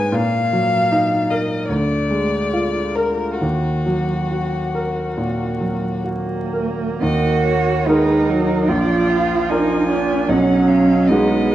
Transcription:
Already playing: grand piano G#2 G#3 D#4 B4, violin G#5
0.12 grand piano A#2, violin F5
0.53 grand piano F#3
0.92 grand piano D#4
1.30 grand piano A#4, violin D#5
1.69 grand piano D2, violin D5
2.11 grand piano G#3
2.53 grand piano F4
2.95 violin A#4, grand piano A#4
3.40 grand piano D#2, violin F#4
3.86 grand piano F#3
4.31 grand piano F#4
4.75 grand piano A#4
5.17 grand piano A#2
5.60 grand piano F#3
6.04 cello A#3, grand piano F#4
6.53 grand piano A#4
7.01 grand piano D#2, viola A#3, cello F#4, violin D#5
7.45 violin C#5
7.87 viola G#3, cello D#4, grand piano D#4 A#4, violin B4
8.29 viola F#3, violin A#4
8.68 grand piano A#1, viola F3, cello F4, violin D5
9.10 violin F5
9.50 grand piano D4 A#4, cello D#4, violin G#5
9.90 cello D4
10.29 grand piano B1, viola F#3, cello C#4, violin F#5
10.68 violin F5
11.07 viola G#3, grand piano G#3 D#4, cello B3, violin D#5
11.11 grand piano F#4

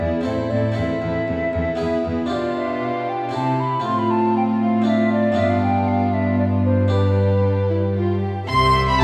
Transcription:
Already playing: harpsichord B3 E4 G#4
0.00 harpsichord E2, cello section E2, viola section B3, violin section E4 G#4, flute D5
0.21 harpsichord C4 E4 A4, viola section C4, flute C5
0.26 harpsichord A2, cello section A2, violin section E4 A4
0.50 harpsichord A2, cello section A2, viola section C4, violin section E4 A4, flute D5
0.72 harpsichord C4 E4 A4, flute E5
0.77 harpsichord E2, cello section E2, viola section C4, violin section E4 A4
1.02 harpsichord E2, cello section E2, viola section C4, violin section E4 A4
1.28 harpsichord E2, cello section E2, viola section C4, violin section E4 A4
1.53 harpsichord E2, cello section E2, viola section C4, violin section E4 A4
1.75 harpsichord B3 E4 G#4, viola section B3
1.80 harpsichord E2, cello section E2, violin section E4 G#4
2.05 harpsichord E2, cello section E2, viola section B3, violin section E4 G#4
2.26 harpsichord D4 F4 G4
2.31 harpsichord B2, cello section B2, viola section D4, violin section F4 G4, flute D5
2.58 flute E5
2.84 flute F5
3.09 flute G5
3.29 harpsichord C4 E4 G4
3.33 harpsichord C3, cello section C3, viola section C4, violin section E4, flute A5
3.60 flute B5
3.80 harpsichord C4 F4, violin section F4
3.84 harpsichord A2, cello section A2, violin section F4, flute C6
3.99 flute B5
4.11 flute A5
4.37 flute G5
4.62 flute F5
4.82 harpsichord C4 D4 F4
4.86 violin section D4, flute E5
5.13 flute D5
5.32 harpsichord B3 D4 F4
5.37 harpsichord G2, cello section G2, viola section B3, flute E5
5.50 flute F5
5.62 flute G5
5.88 flute F5
6.13 flute E5
6.39 flute D5
6.65 flute C5
6.88 viola section G3, harpsichord D4 G4, violin section G4, flute B4
6.92 violin section D4
7.45 violin section D4
7.70 violin section E4
7.96 violin section F4
8.23 violin section G4
8.48 double bass section C2, harpsichord C3, cello section C3, viola section G4, violin section E5 C6, flute C6
8.88 flute B5, violin section B5

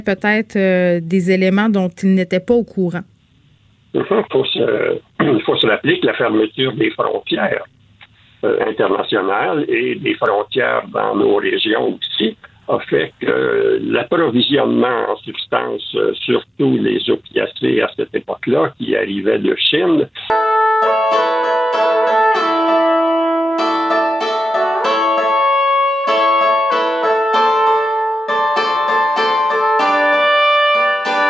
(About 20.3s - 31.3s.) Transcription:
Already playing: cavaquinho A4 C#5 E5, trumpet A4
20.82 cavaquinho A4 C#5 E5
20.87 trumpet C#5
21.11 cavaquinho E4 A4 C#5 E5
21.16 trumpet B4
21.43 cavaquinho A4 C#5 E5
21.73 cavaquinho E4 A4 C#5 E5, trumpet A4
21.84 trumpet B4
21.92 trumpet A4
22.01 trumpet B4
22.07 cavaquinho A4 C#5 E5
22.11 trumpet A4
22.34 cavaquinho F#4 A4 D5 E5
22.39 trumpet E4
22.68 cavaquinho A4 D5 E5
23.58 cavaquinho F#4 A4 D5 E5
23.90 cavaquinho A4 D5 E5
24.20 cavaquinho F#4 A4 D5 E5
24.54 trumpet F#4, cavaquinho A4 D5 E5
24.84 cavaquinho E4 A4 C#5 E5, trumpet C#5
25.17 cavaquinho A4 C#5 E5
26.06 cavaquinho E4 A4 C#5 E5, trumpet C#5
26.41 cavaquinho A4 C#5 E5
26.71 cavaquinho E4 A4 C#5 E5, trumpet B4
27.03 trumpet A4, cavaquinho A4 C#5 E5
27.33 cavaquinho F#4 A4 C5 D5
27.66 cavaquinho A4 C5 D5
28.28 cavaquinho A4 C5 D5
28.56 cavaquinho F#4 A4 C5 D5
28.88 cavaquinho A4 C5 D5
29.16 cavaquinho F#4 A4 C5 D5
29.50 cavaquinho A4 C5 D5, trumpet A4
29.79 cavaquinho D4 G4 B4 D5, trumpet D5
30.12 cavaquinho G4 B4 D5
30.75 cavaquinho G4 B4 D5
31.05 cavaquinho D4 G4 B4 D5, trumpet D5

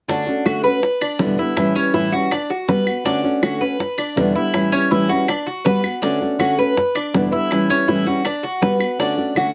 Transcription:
0.08 nylon-string guitar D3 A3 C#4 F#4, cuban tres D4, high bongo
0.26 nylon-string guitar A3 C#4 F#4, high bongo
0.45 nylon-string guitar D3 A3 C#4 F#4, cuban tres F#4, high bongo, claves
0.63 nylon-string guitar A3 C#4 F#4, cuban tres B4
0.82 muted nylon-string guitar stroke, high bongo
1.01 cuban tres D4, high bongo, claves
1.19 nylon-string guitar E2 B2 D3 G3 B3 E4, high bongo, low bongo
1.38 nylon-string guitar D3 G3 B3 E4, cuban tres E4, high bongo
1.56 nylon-string guitar A2 E3 G3 C#4 E4, high bongo, claves
1.75 nylon-string guitar G3 C#4 E4, cuban tres C#4, high bongo
1.94 nylon-string guitar A2 E3 G3 C#4 E4, cuban tres E4, high bongo
2.12 nylon-string guitar G3 C#4 E4, cuban tres F#4, high bongo
2.31 cuban tres D4, muted nylon-string guitar stroke, high bongo, claves
2.50 cuban tres F#4, high bongo
2.68 nylon-string guitar G3 B3 F#4, cuban tres B4, high bongo, low bongo
2.87 nylon-string guitar B3 F#4, claves
3.04 nylon-string guitar D3 A3 C#4 F#4, cuban tres D4, high bongo
3.23 nylon-string guitar A3 C#4 F#4, high bongo
3.42 nylon-string guitar D3 A3 C#4 F#4, cuban tres F#4, high bongo, claves
3.60 nylon-string guitar A3 C#4 F#4, cuban tres B4
3.79 muted nylon-string guitar stroke, high bongo
3.98 cuban tres D4, high bongo, claves
4.16 nylon-string guitar E2 B2 D3 G3 B3 E4, high bongo, low bongo
4.35 nylon-string guitar D3 G3 B3 E4, cuban tres E4, high bongo
4.53 nylon-string guitar A2 E3 G3 C#4 E4, high bongo, claves
4.72 nylon-string guitar G3 C#4 E4, cuban tres C#4, high bongo
4.90 nylon-string guitar A2 E3 G3 C#4 E4, cuban tres E4, high bongo
5.09 nylon-string guitar G3 C#4 E4, cuban tres F#4, high bongo
5.28 cuban tres D4, muted nylon-string guitar stroke, high bongo, claves
5.47 cuban tres F#4, high bongo
5.65 nylon-string guitar G3 B3 F#4, cuban tres B4, high bongo, low bongo
5.84 nylon-string guitar B3 F#4, claves
6.02 nylon-string guitar D3 A3 C#4 F#4, cuban tres D4, high bongo
6.21 nylon-string guitar A3 C#4 F#4, high bongo
6.38 nylon-string guitar D3 A3 C#4 F#4, cuban tres F#4, high bongo, claves
6.57 nylon-string guitar A3 C#4 F#4, cuban tres B4
6.77 muted nylon-string guitar stroke, high bongo
6.95 cuban tres D4, high bongo, claves
7.14 nylon-string guitar E2 B2 D3 G3 B3 E4, high bongo, low bongo
7.31 nylon-string guitar D3 G3 B3 E4, cuban tres E4, high bongo
7.51 nylon-string guitar A2 E3 G3 C#4 E4, high bongo, claves
7.69 nylon-string guitar G3 C#4 E4, cuban tres C#4, high bongo
7.88 nylon-string guitar A2 E3 G3 C#4 E4, cuban tres E4, high bongo
8.07 nylon-string guitar G3 C#4 E4, cuban tres F#4, high bongo
8.25 cuban tres D4, muted nylon-string guitar stroke, high bongo, claves
8.43 cuban tres F#4, high bongo
8.61 nylon-string guitar G3 B3 F#4, cuban tres B4, high bongo, low bongo
8.80 nylon-string guitar B3 F#4, claves
8.99 nylon-string guitar D3 A3 C#4 F#4, cuban tres D4, high bongo
9.17 nylon-string guitar A3 C#4 F#4, high bongo
9.35 nylon-string guitar D3 A3 C#4 F#4, cuban tres F#4, high bongo, claves

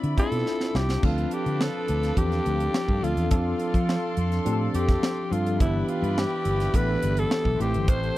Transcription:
Already playing: string section F3 D5 E5 B5, tine electric piano C4 D4 E4 F4
0.04 fingered electric bass D3, closed hi-hat
0.17 tine electric piano C4 D4 E4 F4, alto saxophone A4, kick, closed hi-hat
0.32 fingered electric bass B2, closed hi-hat
0.46 snare
0.60 snare
0.75 fingered electric bass C2, alto saxophone G4, snare
0.89 snare
1.02 fingered electric bass D2, tine electric piano F3 C4 D4 A4, horn section D4 F4 B4, alto saxophone F4, string section A4 D5 F5 A5, kick, crash
1.18 closed hi-hat
1.31 alto saxophone G4, closed hi-hat
1.46 fingered electric bass D3, closed hi-hat
1.61 alto saxophone A4, snare
1.88 fingered electric bass D2, closed hi-hat
2.03 snare, closed hi-hat
2.17 fingered electric bass E2, tine electric piano F3 C4 D4 A4, alto saxophone G4, kick, closed hi-hat
2.32 snare, closed hi-hat
2.46 fingered electric bass D2, closed hi-hat
2.60 closed hi-hat
2.74 snare
2.88 fingered electric bass G2, kick
3.02 fingered electric bass D2, tine electric piano F3 C4 D4 A4, alto saxophone F4, closed hi-hat
3.17 fingered electric bass E2, closed hi-hat
3.30 fingered electric bass F2, tine electric piano F3 C4 D4 A4, horn section D4 F4 A4, alto saxophone F4, string section D5 C6, kick, closed hi-hat
3.59 closed hi-hat
3.74 fingered electric bass F3, kick, closed hi-hat
3.89 snare
4.17 fingered electric bass F2, closed hi-hat
4.32 snare, closed hi-hat
4.45 fingered electric bass A2, tine electric piano F3 C4 D4 G4, closed hi-hat
4.53 tine electric piano A4
4.74 fingered electric bass F2, alto saxophone G4, closed hi-hat
4.89 kick, snare, closed hi-hat
5.03 snare
5.31 fingered electric bass G2, tine electric piano F3 C4 D4 A4, alto saxophone F4, closed hi-hat
5.46 closed hi-hat
5.60 fingered electric bass G1, tine electric piano E3 B3 D4 G4, horn section E4 G4 B4, alto saxophone E4, string section G4 D5 E5 B5, kick, closed hi-hat
5.89 alto saxophone F4, closed hi-hat
6.02 fingered electric bass G2, closed hi-hat
6.18 alto saxophone G4, snare
6.45 fingered electric bass G1, closed hi-hat
6.60 snare, closed hi-hat
6.74 fingered electric bass A1, tine electric piano E3 B3 D4 A4, alto saxophone B4, kick, closed hi-hat
7.02 fingered electric bass G1, closed hi-hat
7.17 alto saxophone A4, closed hi-hat
7.31 snare
7.45 fingered electric bass B1, kick
7.59 fingered electric bass A1, tine electric piano E3 A3 C4 G4, horn section G4 A4 C5, alto saxophone G4, string section A4 E5 G5 C6, closed hi-hat
7.74 fingered electric bass G1, closed hi-hat
7.88 fingered electric bass A1, alto saxophone C5, kick, closed hi-hat
8.03 closed hi-hat

